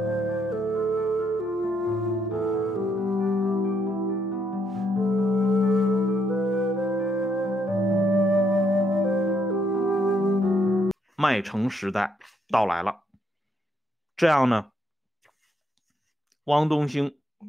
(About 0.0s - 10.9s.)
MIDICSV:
0, 0, Header, 1, 3, 480
1, 0, Start_track
1, 0, Key_signature, 0, "minor"
1, 0, Tempo, 888889
1, 1245, Time_signature, 3, 2, 24, 8
1, 3159, Tempo, 907716
1, 4599, Tempo, 928793
1, 5808, End_track
2, 0, Start_track
2, 0, Title_t, "Alto flute"
2, 0, Program_c, 0, 73
2, 0, Note_on_c, 0, 72, 50
2, 282, Note_on_c, 0, 69, 56
2, 290, Note_off_c, 0, 72, 0
2, 756, Note_on_c, 0, 65, 60
2, 764, Note_off_c, 0, 69, 0
2, 1243, Note_off_c, 0, 65, 0
2, 1247, Note_on_c, 0, 69, 53
2, 1489, Note_on_c, 0, 67, 45
2, 1497, Note_off_c, 0, 69, 0
2, 2207, Note_off_c, 0, 67, 0
2, 2681, Note_on_c, 0, 69, 63
2, 3396, Note_on_c, 0, 71, 49
2, 3404, Note_off_c, 0, 69, 0
2, 3635, Note_off_c, 0, 71, 0
2, 3638, Note_on_c, 0, 72, 64
2, 4126, Note_on_c, 0, 74, 69
2, 4134, Note_off_c, 0, 72, 0
2, 4843, Note_on_c, 0, 72, 54
2, 4850, Note_off_c, 0, 74, 0
2, 5081, Note_on_c, 0, 67, 61
2, 5089, Note_off_c, 0, 72, 0
2, 5550, Note_off_c, 0, 67, 0
2, 5553, Note_on_c, 0, 66, 53
2, 5808, Note_off_c, 0, 66, 0
2, 5808, End_track
3, 0, Start_track
3, 0, Title_t, "Harp"
3, 0, Program_c, 1, 46
3, 0, Note_on_c, 1, 38, 34
3, 0, Note_on_c, 1, 45, 31
3, 0, Note_on_c, 1, 62, 28
3, 34, Note_on_c, 1, 57, 30
3, 149, Note_off_c, 1, 62, 0
3, 155, Note_on_c, 1, 62, 32
3, 277, Note_off_c, 1, 57, 0
3, 283, Note_on_c, 1, 57, 31
3, 404, Note_on_c, 1, 65, 32
3, 516, Note_off_c, 1, 62, 0
3, 522, Note_on_c, 1, 62, 33
3, 635, Note_off_c, 1, 65, 0
3, 641, Note_on_c, 1, 65, 36
3, 751, Note_off_c, 1, 62, 0
3, 757, Note_on_c, 1, 62, 30
3, 876, Note_off_c, 1, 57, 0
3, 882, Note_on_c, 1, 57, 31
3, 996, Note_off_c, 1, 45, 0
3, 1003, Note_on_c, 1, 45, 33
3, 1116, Note_off_c, 1, 57, 0
3, 1122, Note_on_c, 1, 57, 26
3, 1247, Note_on_c, 1, 40, 42
3, 1257, Note_off_c, 1, 38, 0
3, 1264, Note_off_c, 1, 57, 0
3, 1264, Note_off_c, 1, 65, 0
3, 1265, Note_off_c, 1, 45, 0
3, 1368, Note_on_c, 1, 47, 35
3, 1486, Note_on_c, 1, 55, 30
3, 1605, Note_on_c, 1, 59, 37
3, 1721, Note_off_c, 1, 62, 0
3, 1727, Note_on_c, 1, 62, 35
3, 1846, Note_on_c, 1, 64, 35
3, 1967, Note_on_c, 1, 67, 36
3, 2080, Note_off_c, 1, 64, 0
3, 2087, Note_on_c, 1, 64, 36
3, 2200, Note_off_c, 1, 62, 0
3, 2207, Note_on_c, 1, 62, 32
3, 2322, Note_off_c, 1, 59, 0
3, 2329, Note_on_c, 1, 59, 30
3, 2437, Note_off_c, 1, 55, 0
3, 2443, Note_on_c, 1, 55, 33
3, 2556, Note_off_c, 1, 47, 0
3, 2563, Note_on_c, 1, 47, 32
3, 2677, Note_on_c, 1, 48, 40
3, 2697, Note_off_c, 1, 40, 0
3, 2698, Note_off_c, 1, 47, 0
3, 2699, Note_off_c, 1, 59, 0
3, 2790, Note_off_c, 1, 55, 0
3, 2797, Note_on_c, 1, 55, 34
3, 2919, Note_on_c, 1, 60, 37
3, 3030, Note_off_c, 1, 62, 0
3, 3036, Note_on_c, 1, 62, 38
3, 3155, Note_off_c, 1, 64, 0
3, 3161, Note_on_c, 1, 64, 33
3, 3274, Note_off_c, 1, 67, 0
3, 3280, Note_on_c, 1, 67, 35
3, 3395, Note_off_c, 1, 64, 0
3, 3401, Note_on_c, 1, 64, 35
3, 3511, Note_off_c, 1, 67, 0
3, 3517, Note_on_c, 1, 67, 38
3, 3633, Note_off_c, 1, 64, 0
3, 3639, Note_on_c, 1, 64, 37
3, 3756, Note_off_c, 1, 62, 0
3, 3762, Note_on_c, 1, 62, 37
3, 3876, Note_off_c, 1, 60, 0
3, 3883, Note_on_c, 1, 60, 36
3, 3996, Note_off_c, 1, 55, 0
3, 4002, Note_on_c, 1, 55, 30
3, 4122, Note_on_c, 1, 45, 38
3, 4139, Note_off_c, 1, 48, 0
3, 4141, Note_off_c, 1, 62, 0
3, 4242, Note_on_c, 1, 52, 36
3, 4353, Note_off_c, 1, 55, 0
3, 4360, Note_on_c, 1, 55, 30
3, 4480, Note_on_c, 1, 59, 38
3, 4591, Note_off_c, 1, 60, 0
3, 4598, Note_on_c, 1, 60, 36
3, 4713, Note_off_c, 1, 64, 0
3, 4719, Note_on_c, 1, 64, 38
3, 4833, Note_off_c, 1, 67, 0
3, 4839, Note_on_c, 1, 67, 37
3, 4952, Note_off_c, 1, 64, 0
3, 4958, Note_on_c, 1, 64, 39
3, 5077, Note_off_c, 1, 60, 0
3, 5083, Note_on_c, 1, 60, 34
3, 5195, Note_off_c, 1, 59, 0
3, 5201, Note_on_c, 1, 59, 36
3, 5313, Note_off_c, 1, 55, 0
3, 5320, Note_on_c, 1, 55, 33
3, 5426, Note_off_c, 1, 52, 0
3, 5432, Note_on_c, 1, 52, 29
3, 5552, Note_on_c, 1, 40, 41
3, 5572, Note_off_c, 1, 52, 0
3, 5575, Note_off_c, 1, 45, 0
3, 5575, Note_off_c, 1, 60, 0
3, 5673, Note_on_c, 1, 47, 34
3, 5791, Note_off_c, 1, 55, 0
3, 5808, Note_off_c, 1, 40, 0
3, 5808, Note_off_c, 1, 47, 0
3, 5808, Note_off_c, 1, 59, 0
3, 5808, Note_off_c, 1, 64, 0
3, 5808, Note_off_c, 1, 67, 0
3, 5808, End_track
0, 0, End_of_file